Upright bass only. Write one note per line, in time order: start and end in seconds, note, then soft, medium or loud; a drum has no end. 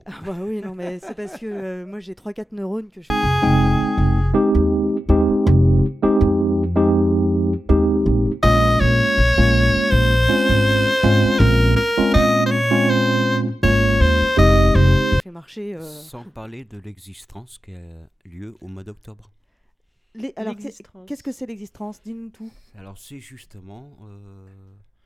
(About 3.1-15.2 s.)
3.23 3.41 F1 medium
3.44 3.76 F1 medium
3.81 muted upright bass stroke soft
3.98 4.31 F1 medium
4.55 4.88 D#2 medium
5.09 5.27 D#2 medium
5.29 muted upright bass stroke soft
5.47 5.79 F1 loud
6.04 muted upright bass stroke soft
6.21 7.53 F2 medium
7.69 8.02 D#2 medium
8.06 8.24 A#1 medium
8.26 muted upright bass stroke soft
8.43 8.76 A#1 medium
8.81 8.99 A#1 medium
9.18 9.36 A#1 medium
9.38 9.71 A#1 medium
9.75 muted upright bass stroke soft
9.92 10.25 A#1 medium
10.49 10.82 G#1 medium
11.03 11.21 G#1 medium
11.24 muted upright bass stroke soft
11.40 11.73 A#1 loud
11.98 muted upright bass stroke soft
12.15 13.48 A#2 medium
13.63 13.96 G#1 medium
14.00 14.18 D#2 medium
14.21 muted upright bass stroke soft
14.38 14.71 F1 loud
14.75 14.93 F1 loud
15.12 15.20 F1 medium